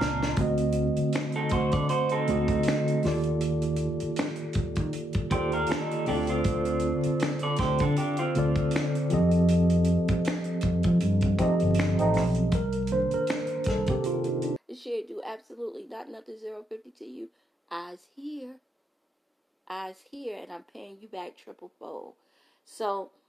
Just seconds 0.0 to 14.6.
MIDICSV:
0, 0, Header, 1, 7, 480
1, 0, Start_track
1, 0, Tempo, 759494
1, 235, Time_signature, 4, 2, 24, 8
1, 9204, End_track
2, 0, Start_track
2, 0, Title_t, "Clean electric guitar"
2, 0, Program_c, 0, 27
2, 0, Note_on_c, 0, 65, 55
2, 0, Note_on_c, 0, 70, 62
2, 220, Note_off_c, 0, 70, 0
2, 224, Note_off_c, 0, 65, 0
2, 858, Note_on_c, 0, 69, 70
2, 860, Note_on_c, 0, 63, 56
2, 954, Note_off_c, 0, 69, 0
2, 955, Note_off_c, 0, 63, 0
2, 961, Note_on_c, 0, 72, 83
2, 966, Note_on_c, 0, 66, 72
2, 1086, Note_off_c, 0, 72, 0
2, 1089, Note_off_c, 0, 66, 0
2, 1093, Note_on_c, 0, 74, 77
2, 1096, Note_on_c, 0, 69, 61
2, 1191, Note_off_c, 0, 74, 0
2, 1193, Note_off_c, 0, 69, 0
2, 1198, Note_on_c, 0, 72, 75
2, 1202, Note_on_c, 0, 66, 52
2, 1325, Note_off_c, 0, 72, 0
2, 1327, Note_off_c, 0, 66, 0
2, 1338, Note_on_c, 0, 63, 60
2, 1340, Note_on_c, 0, 69, 64
2, 1893, Note_off_c, 0, 69, 0
2, 1894, Note_off_c, 0, 63, 0
2, 3361, Note_on_c, 0, 67, 64
2, 3363, Note_on_c, 0, 72, 66
2, 3486, Note_off_c, 0, 72, 0
2, 3488, Note_off_c, 0, 67, 0
2, 3496, Note_on_c, 0, 70, 73
2, 3501, Note_on_c, 0, 65, 69
2, 3593, Note_off_c, 0, 70, 0
2, 3595, Note_off_c, 0, 65, 0
2, 3602, Note_on_c, 0, 69, 76
2, 3607, Note_on_c, 0, 63, 71
2, 3827, Note_off_c, 0, 69, 0
2, 3829, Note_off_c, 0, 63, 0
2, 3842, Note_on_c, 0, 67, 89
2, 3845, Note_on_c, 0, 62, 73
2, 3967, Note_off_c, 0, 67, 0
2, 3969, Note_off_c, 0, 62, 0
2, 3977, Note_on_c, 0, 65, 68
2, 3981, Note_on_c, 0, 60, 62
2, 4668, Note_off_c, 0, 65, 0
2, 4670, Note_off_c, 0, 60, 0
2, 4696, Note_on_c, 0, 74, 64
2, 4700, Note_on_c, 0, 69, 57
2, 4793, Note_off_c, 0, 74, 0
2, 4795, Note_off_c, 0, 69, 0
2, 4799, Note_on_c, 0, 72, 80
2, 4802, Note_on_c, 0, 67, 72
2, 4925, Note_off_c, 0, 72, 0
2, 4927, Note_off_c, 0, 67, 0
2, 4936, Note_on_c, 0, 69, 73
2, 4941, Note_on_c, 0, 62, 70
2, 5033, Note_off_c, 0, 69, 0
2, 5035, Note_off_c, 0, 62, 0
2, 5042, Note_on_c, 0, 67, 75
2, 5045, Note_on_c, 0, 62, 55
2, 5167, Note_off_c, 0, 67, 0
2, 5169, Note_off_c, 0, 62, 0
2, 5174, Note_on_c, 0, 65, 73
2, 5178, Note_on_c, 0, 60, 61
2, 5732, Note_off_c, 0, 65, 0
2, 5734, Note_off_c, 0, 60, 0
2, 9204, End_track
3, 0, Start_track
3, 0, Title_t, "Tine electric piano"
3, 0, Program_c, 1, 4
3, 0, Control_c, 1, 64, 127
3, 0, Note_on_c, 1, 46, 69
3, 0, Note_on_c, 1, 58, 67
3, 0, Note_on_c, 1, 60, 72
3, 0, Note_on_c, 1, 74, 77
3, 0, Note_on_c, 1, 81, 71
3, 151, Note_off_c, 1, 46, 0
3, 153, Note_off_c, 1, 58, 0
3, 156, Note_off_c, 1, 60, 0
3, 159, Note_off_c, 1, 81, 0
3, 183, Note_off_c, 1, 74, 0
3, 235, Note_on_c, 1, 50, 75
3, 242, Note_on_c, 1, 57, 65
3, 245, Control_c, 1, 64, 0
3, 249, Note_on_c, 1, 60, 73
3, 253, Note_on_c, 1, 66, 73
3, 258, Note_on_c, 1, 75, 79
3, 344, Control_c, 1, 64, 127
3, 1008, Note_off_c, 1, 50, 0
3, 1011, Note_off_c, 1, 57, 0
3, 1015, Note_off_c, 1, 60, 0
3, 1017, Note_off_c, 1, 66, 0
3, 1020, Note_off_c, 1, 75, 0
3, 1436, Note_on_c, 1, 50, 77
3, 1442, Note_on_c, 1, 57, 74
3, 1447, Note_on_c, 1, 60, 70
3, 1452, Note_on_c, 1, 66, 77
3, 1459, Note_on_c, 1, 75, 83
3, 1916, Note_off_c, 1, 50, 0
3, 1917, Note_on_c, 1, 51, 82
3, 1919, Note_off_c, 1, 57, 0
3, 1921, Note_off_c, 1, 60, 0
3, 1921, Note_on_c, 1, 58, 74
3, 1922, Control_c, 1, 64, 0
3, 1924, Note_off_c, 1, 66, 0
3, 1927, Note_off_c, 1, 75, 0
3, 1927, Note_on_c, 1, 65, 81
3, 1931, Note_on_c, 1, 67, 70
3, 1935, Note_on_c, 1, 69, 75
3, 1940, Note_on_c, 1, 74, 91
3, 2043, Control_c, 1, 64, 127
3, 2690, Note_off_c, 1, 51, 0
3, 2692, Note_off_c, 1, 58, 0
3, 2695, Note_off_c, 1, 65, 0
3, 2697, Note_off_c, 1, 67, 0
3, 2699, Note_off_c, 1, 69, 0
3, 2702, Note_off_c, 1, 74, 0
3, 3355, Note_on_c, 1, 51, 74
3, 3359, Note_on_c, 1, 58, 74
3, 3364, Note_on_c, 1, 65, 71
3, 3369, Note_on_c, 1, 67, 73
3, 3373, Note_on_c, 1, 69, 72
3, 3379, Note_on_c, 1, 74, 84
3, 3831, Note_on_c, 1, 50, 83
3, 3835, Note_off_c, 1, 51, 0
3, 3837, Note_off_c, 1, 58, 0
3, 3838, Note_on_c, 1, 60, 78
3, 3840, Note_off_c, 1, 65, 0
3, 3841, Note_off_c, 1, 69, 0
3, 3842, Note_off_c, 1, 67, 0
3, 3842, Note_on_c, 1, 64, 55
3, 3843, Control_c, 1, 64, 0
3, 3847, Note_off_c, 1, 74, 0
3, 3848, Note_on_c, 1, 69, 73
3, 3855, Note_on_c, 1, 74, 90
3, 3885, Note_off_c, 1, 64, 0
3, 3885, Note_on_c, 1, 65, 70
3, 3948, Control_c, 1, 64, 127
3, 4607, Note_off_c, 1, 50, 0
3, 4610, Note_off_c, 1, 60, 0
3, 4616, Note_off_c, 1, 69, 0
3, 4619, Note_off_c, 1, 74, 0
3, 4634, Note_off_c, 1, 65, 0
3, 5276, Note_on_c, 1, 50, 74
3, 5282, Note_on_c, 1, 60, 76
3, 5288, Note_on_c, 1, 65, 64
3, 5293, Note_on_c, 1, 69, 71
3, 5299, Note_on_c, 1, 74, 93
3, 5751, Note_off_c, 1, 60, 0
3, 5753, Note_on_c, 1, 53, 89
3, 5755, Note_off_c, 1, 50, 0
3, 5758, Note_on_c, 1, 60, 75
3, 5761, Note_off_c, 1, 65, 0
3, 5762, Control_c, 1, 64, 0
3, 5764, Note_off_c, 1, 69, 0
3, 5764, Note_on_c, 1, 67, 77
3, 5767, Note_off_c, 1, 74, 0
3, 5770, Note_on_c, 1, 69, 74
3, 5775, Note_on_c, 1, 75, 91
3, 5860, Control_c, 1, 64, 127
3, 6528, Note_off_c, 1, 53, 0
3, 6531, Note_off_c, 1, 60, 0
3, 6533, Note_off_c, 1, 67, 0
3, 6537, Note_off_c, 1, 69, 0
3, 6539, Note_off_c, 1, 75, 0
3, 7194, Note_on_c, 1, 53, 74
3, 7200, Note_on_c, 1, 60, 77
3, 7206, Note_on_c, 1, 67, 71
3, 7211, Note_on_c, 1, 69, 68
3, 7217, Note_on_c, 1, 75, 88
3, 7782, Note_off_c, 1, 53, 0
3, 7785, Note_off_c, 1, 60, 0
3, 7788, Note_off_c, 1, 67, 0
3, 7790, Note_off_c, 1, 69, 0
3, 7793, Note_off_c, 1, 75, 0
3, 7923, Control_c, 1, 64, 0
3, 7931, Note_on_c, 1, 70, 100
3, 8035, Control_c, 1, 64, 127
3, 8160, Note_on_c, 1, 51, 50
3, 8162, Note_on_c, 1, 58, 52
3, 8167, Note_on_c, 1, 62, 56
3, 8167, Note_on_c, 1, 72, 94
3, 8170, Note_off_c, 1, 70, 0
3, 8300, Note_off_c, 1, 72, 0
3, 8304, Note_on_c, 1, 70, 90
3, 8648, Note_on_c, 1, 69, 98
3, 8652, Note_off_c, 1, 70, 0
3, 8768, Note_off_c, 1, 69, 0
3, 8783, Note_on_c, 1, 67, 89
3, 8875, Note_off_c, 1, 67, 0
3, 8886, Note_on_c, 1, 65, 79
3, 9019, Note_off_c, 1, 65, 0
3, 9021, Note_on_c, 1, 63, 69
3, 9119, Note_off_c, 1, 62, 0
3, 9123, Note_off_c, 1, 63, 0
3, 9126, Note_on_c, 1, 62, 68
3, 9204, Note_off_c, 1, 51, 0
3, 9204, Note_off_c, 1, 58, 0
3, 9204, Note_off_c, 1, 62, 0
3, 9204, End_track
4, 0, Start_track
4, 0, Title_t, "Trombone section"
4, 0, Program_c, 2, 61
4, 7195, Note_on_c, 2, 57, 70
4, 7195, Note_on_c, 2, 60, 70
4, 7195, Note_on_c, 2, 63, 70
4, 7296, Note_off_c, 2, 57, 0
4, 7296, Note_off_c, 2, 60, 0
4, 7296, Note_off_c, 2, 63, 0
4, 7570, Note_on_c, 2, 60, 74
4, 7571, Note_on_c, 2, 57, 75
4, 7571, Note_on_c, 2, 63, 86
4, 7724, Note_off_c, 2, 57, 0
4, 7724, Note_off_c, 2, 60, 0
4, 7724, Note_off_c, 2, 63, 0
4, 9204, End_track
5, 0, Start_track
5, 0, Title_t, "Fingered electric bass"
5, 0, Program_c, 3, 33
5, 2, Note_on_c, 3, 37, 74
5, 204, Note_off_c, 3, 37, 0
5, 241, Note_on_c, 3, 38, 98
5, 559, Note_off_c, 3, 38, 0
5, 963, Note_on_c, 3, 38, 86
5, 1075, Note_off_c, 3, 38, 0
5, 1097, Note_on_c, 3, 50, 92
5, 1184, Note_off_c, 3, 50, 0
5, 1448, Note_on_c, 3, 38, 94
5, 1648, Note_off_c, 3, 38, 0
5, 1925, Note_on_c, 3, 39, 85
5, 2447, Note_off_c, 3, 39, 0
5, 2882, Note_on_c, 3, 39, 89
5, 2994, Note_off_c, 3, 39, 0
5, 3017, Note_on_c, 3, 51, 97
5, 3104, Note_off_c, 3, 51, 0
5, 3360, Note_on_c, 3, 39, 92
5, 3563, Note_off_c, 3, 39, 0
5, 3847, Note_on_c, 3, 38, 90
5, 4367, Note_off_c, 3, 38, 0
5, 4802, Note_on_c, 3, 38, 89
5, 4914, Note_off_c, 3, 38, 0
5, 4937, Note_on_c, 3, 50, 93
5, 5024, Note_off_c, 3, 50, 0
5, 5286, Note_on_c, 3, 38, 98
5, 5487, Note_off_c, 3, 38, 0
5, 5768, Note_on_c, 3, 41, 91
5, 6288, Note_off_c, 3, 41, 0
5, 6723, Note_on_c, 3, 41, 81
5, 6835, Note_off_c, 3, 41, 0
5, 6859, Note_on_c, 3, 53, 97
5, 6945, Note_off_c, 3, 53, 0
5, 6967, Note_on_c, 3, 43, 80
5, 7167, Note_off_c, 3, 43, 0
5, 7344, Note_on_c, 3, 31, 91
5, 7543, Note_off_c, 3, 31, 0
5, 7583, Note_on_c, 3, 33, 84
5, 7688, Note_off_c, 3, 33, 0
5, 7688, Note_on_c, 3, 35, 75
5, 7887, Note_off_c, 3, 35, 0
5, 7919, Note_on_c, 3, 36, 97
5, 8238, Note_off_c, 3, 36, 0
5, 8641, Note_on_c, 3, 36, 72
5, 8754, Note_off_c, 3, 36, 0
5, 8775, Note_on_c, 3, 48, 87
5, 9204, Note_off_c, 3, 48, 0
5, 9204, End_track
6, 0, Start_track
6, 0, Title_t, "Muted fingered electric bass strokes"
6, 621, Note_on_c, 9, 29, 43
6, 684, Note_off_c, 9, 29, 0
6, 2542, Note_on_c, 9, 29, 52
6, 2605, Note_off_c, 9, 29, 0
6, 4461, Note_on_c, 9, 29, 50
6, 4525, Note_off_c, 9, 29, 0
6, 6381, Note_on_c, 9, 29, 47
6, 6445, Note_off_c, 9, 29, 0
6, 7202, Note_on_c, 9, 29, 48
6, 7265, Note_off_c, 9, 29, 0
6, 8303, Note_on_c, 9, 29, 44
6, 8366, Note_off_c, 9, 29, 0
6, 9204, End_track
7, 0, Start_track
7, 0, Title_t, "Drums"
7, 8, Note_on_c, 9, 38, 88
7, 71, Note_off_c, 9, 38, 0
7, 143, Note_on_c, 9, 38, 76
7, 206, Note_off_c, 9, 38, 0
7, 230, Note_on_c, 9, 42, 87
7, 235, Note_on_c, 9, 36, 104
7, 293, Note_off_c, 9, 42, 0
7, 298, Note_off_c, 9, 36, 0
7, 363, Note_on_c, 9, 42, 47
7, 426, Note_off_c, 9, 42, 0
7, 457, Note_on_c, 9, 42, 60
7, 520, Note_off_c, 9, 42, 0
7, 609, Note_on_c, 9, 42, 43
7, 672, Note_off_c, 9, 42, 0
7, 710, Note_on_c, 9, 42, 81
7, 729, Note_on_c, 9, 38, 92
7, 731, Note_on_c, 9, 26, 84
7, 773, Note_off_c, 9, 42, 0
7, 792, Note_off_c, 9, 38, 0
7, 794, Note_off_c, 9, 26, 0
7, 834, Note_on_c, 9, 42, 42
7, 898, Note_off_c, 9, 42, 0
7, 943, Note_on_c, 9, 42, 72
7, 957, Note_on_c, 9, 36, 93
7, 1006, Note_off_c, 9, 42, 0
7, 1020, Note_off_c, 9, 36, 0
7, 1084, Note_on_c, 9, 42, 46
7, 1092, Note_on_c, 9, 36, 102
7, 1147, Note_off_c, 9, 42, 0
7, 1155, Note_off_c, 9, 36, 0
7, 1194, Note_on_c, 9, 42, 70
7, 1258, Note_off_c, 9, 42, 0
7, 1322, Note_on_c, 9, 42, 41
7, 1386, Note_off_c, 9, 42, 0
7, 1438, Note_on_c, 9, 42, 62
7, 1501, Note_off_c, 9, 42, 0
7, 1568, Note_on_c, 9, 36, 84
7, 1570, Note_on_c, 9, 42, 39
7, 1631, Note_off_c, 9, 36, 0
7, 1633, Note_off_c, 9, 42, 0
7, 1662, Note_on_c, 9, 42, 76
7, 1694, Note_on_c, 9, 38, 90
7, 1696, Note_on_c, 9, 26, 65
7, 1726, Note_off_c, 9, 42, 0
7, 1757, Note_off_c, 9, 38, 0
7, 1760, Note_off_c, 9, 26, 0
7, 1817, Note_on_c, 9, 42, 44
7, 1880, Note_off_c, 9, 42, 0
7, 1912, Note_on_c, 9, 46, 46
7, 1928, Note_on_c, 9, 38, 37
7, 1975, Note_off_c, 9, 46, 0
7, 1992, Note_off_c, 9, 38, 0
7, 2044, Note_on_c, 9, 42, 46
7, 2107, Note_off_c, 9, 42, 0
7, 2153, Note_on_c, 9, 42, 80
7, 2216, Note_off_c, 9, 42, 0
7, 2286, Note_on_c, 9, 42, 47
7, 2349, Note_off_c, 9, 42, 0
7, 2378, Note_on_c, 9, 42, 58
7, 2441, Note_off_c, 9, 42, 0
7, 2528, Note_on_c, 9, 42, 45
7, 2591, Note_off_c, 9, 42, 0
7, 2630, Note_on_c, 9, 42, 83
7, 2649, Note_on_c, 9, 38, 102
7, 2651, Note_on_c, 9, 26, 79
7, 2693, Note_off_c, 9, 42, 0
7, 2712, Note_off_c, 9, 38, 0
7, 2714, Note_off_c, 9, 26, 0
7, 2753, Note_on_c, 9, 42, 47
7, 2816, Note_off_c, 9, 42, 0
7, 2863, Note_on_c, 9, 42, 75
7, 2876, Note_on_c, 9, 36, 83
7, 2926, Note_off_c, 9, 42, 0
7, 2940, Note_off_c, 9, 36, 0
7, 3004, Note_on_c, 9, 42, 45
7, 3012, Note_on_c, 9, 36, 95
7, 3067, Note_off_c, 9, 42, 0
7, 3075, Note_off_c, 9, 36, 0
7, 3114, Note_on_c, 9, 42, 70
7, 3177, Note_off_c, 9, 42, 0
7, 3241, Note_on_c, 9, 42, 41
7, 3253, Note_on_c, 9, 36, 75
7, 3304, Note_off_c, 9, 42, 0
7, 3316, Note_off_c, 9, 36, 0
7, 3355, Note_on_c, 9, 36, 88
7, 3355, Note_on_c, 9, 42, 62
7, 3418, Note_off_c, 9, 36, 0
7, 3418, Note_off_c, 9, 42, 0
7, 3488, Note_on_c, 9, 42, 39
7, 3551, Note_off_c, 9, 42, 0
7, 3581, Note_on_c, 9, 42, 75
7, 3612, Note_on_c, 9, 38, 91
7, 3614, Note_on_c, 9, 26, 70
7, 3644, Note_off_c, 9, 42, 0
7, 3675, Note_off_c, 9, 38, 0
7, 3678, Note_off_c, 9, 26, 0
7, 3737, Note_on_c, 9, 42, 46
7, 3800, Note_off_c, 9, 42, 0
7, 3830, Note_on_c, 9, 46, 44
7, 3893, Note_off_c, 9, 46, 0
7, 3962, Note_on_c, 9, 42, 55
7, 4025, Note_off_c, 9, 42, 0
7, 4070, Note_on_c, 9, 42, 78
7, 4074, Note_on_c, 9, 36, 108
7, 4133, Note_off_c, 9, 42, 0
7, 4137, Note_off_c, 9, 36, 0
7, 4202, Note_on_c, 9, 42, 45
7, 4265, Note_off_c, 9, 42, 0
7, 4293, Note_on_c, 9, 42, 60
7, 4357, Note_off_c, 9, 42, 0
7, 4445, Note_on_c, 9, 42, 46
7, 4508, Note_off_c, 9, 42, 0
7, 4548, Note_on_c, 9, 42, 76
7, 4567, Note_on_c, 9, 38, 103
7, 4569, Note_on_c, 9, 26, 76
7, 4611, Note_off_c, 9, 42, 0
7, 4630, Note_off_c, 9, 38, 0
7, 4632, Note_off_c, 9, 26, 0
7, 4671, Note_on_c, 9, 42, 45
7, 4735, Note_off_c, 9, 42, 0
7, 4780, Note_on_c, 9, 42, 69
7, 4795, Note_on_c, 9, 36, 90
7, 4809, Note_on_c, 9, 38, 38
7, 4843, Note_off_c, 9, 42, 0
7, 4859, Note_off_c, 9, 36, 0
7, 4872, Note_off_c, 9, 38, 0
7, 4919, Note_on_c, 9, 42, 49
7, 4931, Note_on_c, 9, 36, 96
7, 4982, Note_off_c, 9, 42, 0
7, 4994, Note_off_c, 9, 36, 0
7, 5033, Note_on_c, 9, 42, 71
7, 5096, Note_off_c, 9, 42, 0
7, 5161, Note_on_c, 9, 42, 51
7, 5224, Note_off_c, 9, 42, 0
7, 5276, Note_on_c, 9, 42, 62
7, 5339, Note_off_c, 9, 42, 0
7, 5407, Note_on_c, 9, 36, 81
7, 5409, Note_on_c, 9, 42, 34
7, 5470, Note_off_c, 9, 36, 0
7, 5472, Note_off_c, 9, 42, 0
7, 5503, Note_on_c, 9, 42, 78
7, 5535, Note_on_c, 9, 38, 87
7, 5537, Note_on_c, 9, 26, 70
7, 5567, Note_off_c, 9, 42, 0
7, 5598, Note_off_c, 9, 38, 0
7, 5601, Note_off_c, 9, 26, 0
7, 5657, Note_on_c, 9, 42, 46
7, 5720, Note_off_c, 9, 42, 0
7, 5751, Note_on_c, 9, 42, 65
7, 5814, Note_off_c, 9, 42, 0
7, 5885, Note_on_c, 9, 42, 51
7, 5948, Note_off_c, 9, 42, 0
7, 5994, Note_on_c, 9, 42, 78
7, 6057, Note_off_c, 9, 42, 0
7, 6128, Note_on_c, 9, 42, 50
7, 6191, Note_off_c, 9, 42, 0
7, 6221, Note_on_c, 9, 42, 61
7, 6284, Note_off_c, 9, 42, 0
7, 6371, Note_on_c, 9, 42, 43
7, 6375, Note_on_c, 9, 36, 97
7, 6434, Note_off_c, 9, 42, 0
7, 6438, Note_off_c, 9, 36, 0
7, 6475, Note_on_c, 9, 42, 88
7, 6494, Note_on_c, 9, 38, 101
7, 6496, Note_on_c, 9, 26, 84
7, 6538, Note_off_c, 9, 42, 0
7, 6557, Note_off_c, 9, 38, 0
7, 6559, Note_off_c, 9, 26, 0
7, 6597, Note_on_c, 9, 42, 45
7, 6661, Note_off_c, 9, 42, 0
7, 6705, Note_on_c, 9, 42, 76
7, 6718, Note_on_c, 9, 36, 86
7, 6768, Note_off_c, 9, 42, 0
7, 6781, Note_off_c, 9, 36, 0
7, 6845, Note_on_c, 9, 42, 46
7, 6853, Note_on_c, 9, 36, 106
7, 6908, Note_off_c, 9, 42, 0
7, 6916, Note_off_c, 9, 36, 0
7, 6955, Note_on_c, 9, 42, 71
7, 7018, Note_off_c, 9, 42, 0
7, 7083, Note_on_c, 9, 42, 41
7, 7094, Note_on_c, 9, 36, 83
7, 7147, Note_off_c, 9, 42, 0
7, 7158, Note_off_c, 9, 36, 0
7, 7196, Note_on_c, 9, 36, 83
7, 7196, Note_on_c, 9, 42, 59
7, 7259, Note_off_c, 9, 36, 0
7, 7259, Note_off_c, 9, 42, 0
7, 7329, Note_on_c, 9, 42, 37
7, 7392, Note_off_c, 9, 42, 0
7, 7421, Note_on_c, 9, 42, 74
7, 7453, Note_on_c, 9, 38, 82
7, 7455, Note_on_c, 9, 26, 76
7, 7484, Note_off_c, 9, 42, 0
7, 7516, Note_off_c, 9, 38, 0
7, 7518, Note_off_c, 9, 26, 0
7, 7575, Note_on_c, 9, 42, 45
7, 7638, Note_off_c, 9, 42, 0
7, 7670, Note_on_c, 9, 46, 45
7, 7687, Note_on_c, 9, 38, 39
7, 7733, Note_off_c, 9, 46, 0
7, 7750, Note_off_c, 9, 38, 0
7, 7801, Note_on_c, 9, 42, 47
7, 7865, Note_off_c, 9, 42, 0
7, 7910, Note_on_c, 9, 42, 82
7, 7914, Note_on_c, 9, 36, 111
7, 7973, Note_off_c, 9, 42, 0
7, 7977, Note_off_c, 9, 36, 0
7, 8041, Note_on_c, 9, 42, 45
7, 8105, Note_off_c, 9, 42, 0
7, 8134, Note_on_c, 9, 42, 60
7, 8198, Note_off_c, 9, 42, 0
7, 8286, Note_on_c, 9, 42, 39
7, 8349, Note_off_c, 9, 42, 0
7, 8387, Note_on_c, 9, 42, 76
7, 8405, Note_on_c, 9, 38, 98
7, 8408, Note_on_c, 9, 26, 81
7, 8450, Note_off_c, 9, 42, 0
7, 8469, Note_off_c, 9, 38, 0
7, 8471, Note_off_c, 9, 26, 0
7, 8511, Note_on_c, 9, 42, 44
7, 8574, Note_off_c, 9, 42, 0
7, 8619, Note_on_c, 9, 42, 68
7, 8635, Note_on_c, 9, 36, 86
7, 8648, Note_on_c, 9, 38, 37
7, 8682, Note_off_c, 9, 42, 0
7, 8698, Note_off_c, 9, 36, 0
7, 8712, Note_off_c, 9, 38, 0
7, 8761, Note_on_c, 9, 42, 43
7, 8771, Note_on_c, 9, 36, 96
7, 8824, Note_off_c, 9, 42, 0
7, 8834, Note_off_c, 9, 36, 0
7, 8871, Note_on_c, 9, 42, 64
7, 8934, Note_off_c, 9, 42, 0
7, 8999, Note_on_c, 9, 42, 41
7, 9063, Note_off_c, 9, 42, 0
7, 9113, Note_on_c, 9, 42, 51
7, 9176, Note_off_c, 9, 42, 0
7, 9204, End_track
0, 0, End_of_file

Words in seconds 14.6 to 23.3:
And she ain't do absolutely not nothing zero fifty to you. I's here. I's here and I'm paying you back triple fold. So